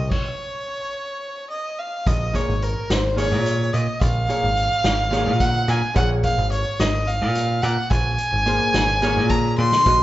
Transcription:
Already playing: C2 D#5
0.11 C#5, kick, crash
1.50 D#5
1.79 F5
2.06 A#1 D#5, kick, closed hi-hat
2.33 A#2 A#3 G#4 C#5, kick, closed hi-hat
2.48 G#1
2.62 A#4, closed hi-hat
2.90 G#1 C5, snare, closed hi-hat
3.16 A#2 A#3 G#4 C#5, snare, closed hi-hat
3.32 A#2
3.46 closed hi-hat
3.74 A#2 D#5, closed hi-hat
4.01 A#1 F5, kick, closed hi-hat
4.29 A#2 A#3 G#4 C#5, closed hi-hat
4.43 G#1
4.57 closed hi-hat
4.84 G#1, snare, closed hi-hat
5.11 A#2 A#3 G#4 C#5, snare, closed hi-hat
5.26 A#2
5.40 F#5, kick, snare, closed hi-hat
5.68 A#2 G#5, snare, closed hi-hat
5.94 A#1 A#2 A#3 G#4 C#5 F#5, kick, closed hi-hat
6.23 F5, kick, closed hi-hat
6.38 G#1
6.51 C#5, closed hi-hat
6.80 G#1 D#5, snare, closed hi-hat
7.08 F5, closed hi-hat
7.22 A#2
7.35 closed hi-hat
7.62 A#2 F#5, closed hi-hat
7.91 A#1 G#5, kick, closed hi-hat
8.18 closed hi-hat
8.32 G#1
8.46 A#2 A#3 G#4 C5, closed hi-hat
8.74 G#1, snare, closed hi-hat
9.02 A#2 A#3 G#4 C#5, snare, closed hi-hat
9.17 A#2
9.30 A#5, kick, closed hi-hat
9.58 A#2 C6, high tom
9.72 snare
9.86 A#1 A#2 A#3 F#4 D#5, kick, closed hi-hat

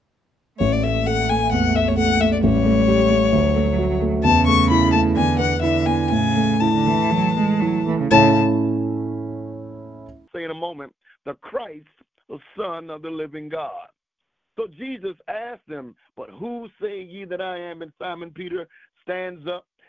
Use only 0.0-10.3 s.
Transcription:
0.59 A1 A3 C#5
0.72 D5
0.83 A3 E5
1.06 A4 F#5
1.29 A3 G#5
1.52 E2 F#5
1.74 A3 E5
1.88 C#5
1.97 A4 F#5
2.20 A3 E5
2.32 D5
2.43 A1 G3 C#5
2.65 A3
2.88 G4
3.10 A3
3.33 D2 F#3
3.55 A3
3.78 F#4
4.02 A3
4.23 E2 C#3 A5
4.46 A3 C#6
4.70 E4 B5
4.92 A3 A5
5.15 E2 D3 G#5
5.39 B3 F#5
5.60 D3 E4 E5
5.86 B3 G#5
6.10 A2 C#3 G#5
6.37 A3
6.60 C#3 E4 A5
6.73 D3
6.86 E3 A3
7.10 E3 F#3
7.36 G#3 A3
7.60 F#3 E4
7.87 E3 A3
8.00 C#3
8.11 A2 C#3 A3 C#4 E4 C#5 A5

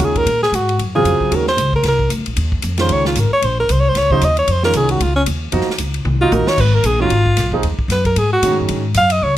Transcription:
Already playing: D#3 G#3 C#4 F4
0.00 D#2
0.04 G#4
0.16 A#4, kick, ride
0.26 A#2, ride
0.43 G#4, snare
0.52 G#2 F#4, hi-hat pedal, ride
0.69 ride
0.79 F#2, ride
0.95 C#3 F#3 C4 F4 G#4
1.04 F2, hi-hat pedal, ride
1.20 muted upright bass stroke, kick
1.31 D#2 D#3 G#3 C#4 F#4, ride
1.36 A#4
1.47 C5, snare
1.57 C#2, hi-hat pedal, ride
1.73 A#4, kick
1.83 C2, snare, ride
1.88 A#4
1.99 kick
2.09 D2, hi-hat pedal, ride
2.18 C#2
2.26 A#1, ride
2.36 D#2, ride
2.52 kick
2.62 F2, hi-hat pedal, ride
2.78 D#3 G#3 C#4 F4 C5, snare, ride
2.89 C#2 C#5, ride
3.05 F4, snare
3.15 G#1, hi-hat pedal, ride
3.20 A#4
3.32 C#5, muted upright bass stroke
3.42 A#1 C5, ride
3.60 A#4
3.69 C2 C5, hi-hat pedal, ride
3.80 C#5
3.89 C5
3.95 C#2 C#5, snare, ride
4.11 C#3 F#3 C4 D#4 C5, kick
4.21 D#2 D#5, hi-hat pedal, ride
4.37 C#5, ride
4.48 F2, ride
4.52 C5
4.63 D#3 G#3 C#4 F4 A#4, snare
4.73 C2 G#4, hi-hat pedal, ride
4.89 F#4, ride
5.00 C#2 F4, ride
5.16 C#4
5.26 D#2, hi-hat pedal, ride
5.52 F2 F3 A#3 D#4 F#4, ride
5.61 snare
5.68 muted upright bass stroke, snare
5.78 C#2, hi-hat pedal, ride
5.94 ride
6.05 C2, mid tom
6.21 A#3 D#4 F4 F#4
6.31 A#1 A#4, hi-hat pedal, mid tom
6.47 C#5, muted upright bass stroke, snare
6.57 G#1 B4, kick, crash
6.75 A#4
6.84 A#1 G#4, hi-hat pedal, ride
6.99 D#3 G#3 C#4 F4 F#4
7.10 G#1, ride
7.26 kick
7.37 B1, snare, hi-hat pedal, ride
7.52 F3 A#3 D#4 G#4, kick
7.63 D#2, ride
7.79 muted upright bass stroke, kick
7.88 F#2 B4, snare, hi-hat pedal, ride
8.05 A#4, kick, ride
8.16 G#2 G#4, ride
8.33 F#4
8.42 A#2 D#3 G#3 C#4 F#4, hi-hat pedal, ride
8.51 G#2
8.60 F#2
8.69 G#2, ride
8.94 F#2 F5, hi-hat pedal, ride
9.10 D#5, ride
9.21 C#2 C#5

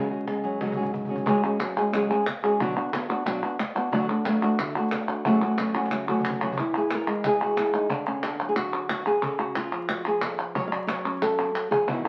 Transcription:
Already playing: C#3 G#3 C#4
0.10 C#4 F#4 G#4
0.27 G#3, muted nylon-string guitar stroke, cajon slap
0.43 F#3 C#4 F#4 G#4
0.61 C#3 F#3 G#3 C#4 F#4 G#4, cajon slap
0.72 cajon bass
0.77 G#2 C#4 F#4 G#4
0.83 cajon bass
0.93 muted nylon-string guitar stroke, cajon bass
1.05 G#4, cajon bass
1.10 C#4 F#4
1.16 cajon bass
1.26 C#3 F#3 G#3 C#4 F#4 G#4, cajon bass
1.43 G#3 C#4 F#4 G#4
1.60 F#3 C#4 F#4 G#4, muted nylon-string guitar stroke, cajon slap, clap
1.77 G#3 C#4 F#4 G#4, clap
1.93 C#3 F#3 G#3 C#4 G#4, muted nylon-string guitar stroke, cajon bass, cajon slap, clap
2.09 G#3 C#4 G#4, cajon slap, clap
2.26 muted nylon-string guitar stroke, cajon bass, cajon slap, clap
2.44 G#3 C#4 F#4 G#4, clap
2.60 B2 D3 F#3 B3 D4 F#4, cajon bass
2.76 B3 D4 F#4
2.92 D3 B3 D4 F#4, muted nylon-string guitar stroke, cajon slap, clap
3.10 B3 D4 F#4, cajon slap, clap
3.25 B2 F#3 B3 D4 F#4, muted nylon-string guitar stroke, cajon bass, cajon slap, clap
3.43 B3 D4 F#4, clap
3.59 muted nylon-string guitar stroke, cajon bass, cajon slap, clap
3.75 B3 D4 F#4, clap
3.92 D3 F#3 A3 D4 F#4, cajon bass
4.09 A3 D4 F#4
4.25 F#3 A3 D4 F#4, muted nylon-string guitar stroke, cajon slap, clap
4.42 A3 D4 F#4, cajon slap, clap
4.59 D3 A3 D4 F#4, muted nylon-string guitar stroke, cajon bass, cajon slap, clap
4.75 A3 D4 F#4, clap
4.91 muted nylon-string guitar stroke, cajon bass, cajon slap, clap
5.08 A3 D4 F#4, clap
5.25 F#2 C#3 F#3 A3 C#4 F#4, cajon bass
5.42 F#3 A3 C#4 F#4
5.58 F#3 A3 C#4 F#4, muted nylon-string guitar stroke, cajon slap, clap
5.74 F#3 A3 C#4 F#4, cajon slap, clap
5.86 cajon slap
5.90 F#2 C#3 F#3 A3 C#4 F#4, muted nylon-string guitar stroke, clap
6.08 F#3 A3 C#4 F#4, cajon bass, clap
6.20 cajon bass
6.24 muted nylon-string guitar stroke, clap
6.30 cajon bass
6.41 F#3 A3 C#4 F#4, cajon bass
6.52 cajon bass
6.57 E3 E4, cajon bass
6.77 G#4
6.90 cajon slap, clap
6.95 A#4
7.07 G#3, clap
7.24 G#4, cajon bass, clap
7.40 F#4, cajon slap, clap
7.57 E4, cajon bass, cajon slap, clap
7.74 D#4, clap
7.90 D3 D4, cajon bass
8.08 C#4
8.23 D4, cajon slap, clap
8.40 F#3, clap
8.49 G#4
8.56 F#4, cajon bass, cajon slap, clap
8.73 cajon slap, clap
8.89 F#4, cajon bass, cajon slap, clap
9.06 G#4, clap
9.22 C#3 A4, cajon bass
9.39 F#4
9.55 F4, cajon slap, clap
9.72 F3, clap
9.89 F#4, cajon bass, cajon slap, clap
10.05 G#4, cajon slap, clap
10.21 A4, cajon bass, cajon slap, clap
10.39 B4
10.55 F#3 C#5, cajon bass
10.67 F5
10.72 D5
10.87 C#5, cajon slap, clap
11.05 C#4, cajon slap, clap
11.22 A4, cajon bass, cajon slap, clap
11.39 cajon slap
11.54 F#3, clap
11.71 F3 G#4, cajon bass
11.87 E2 B2 D#3 E3 G#3 B3 D#4 E4 F#4, cajon bass
12.04 G#3 B3 E4 A#4

